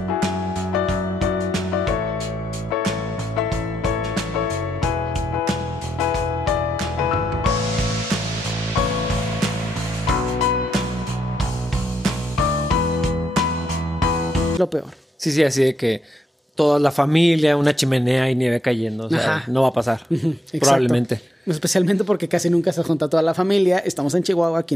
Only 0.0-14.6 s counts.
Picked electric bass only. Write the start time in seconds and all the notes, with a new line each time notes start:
Already playing: F#2
0.22 F#2
0.56 F#2
0.89 F#2
1.21 F#2
1.55 F#2
1.87 A1
2.86 A1
3.18 A1
3.52 A1
3.84 A1
4.17 A1
4.50 F#1
4.83 E1
5.49 E1
5.82 E1
6.15 E1
6.47 E1
6.80 E1
7.13 G#1
7.46 A1
8.11 A1
8.45 A1
8.77 A1
9.10 A1
9.44 A1
9.76 A1
10.09 B1
10.75 B1
11.07 B1
11.40 B1
11.72 B1
12.06 B1
12.38 D2
12.71 E2
13.36 E2
13.69 E2
14.02 E2
14.35 E2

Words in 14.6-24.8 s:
lo peor. Sí, sí, así de que toda la familia, una chimenea y nieve cayendo. O sea, no va a pasar. Exacto. Probablemente. Especialmente porque casi nunca se junta toda la familia. Estamos en Chihuahua, aquí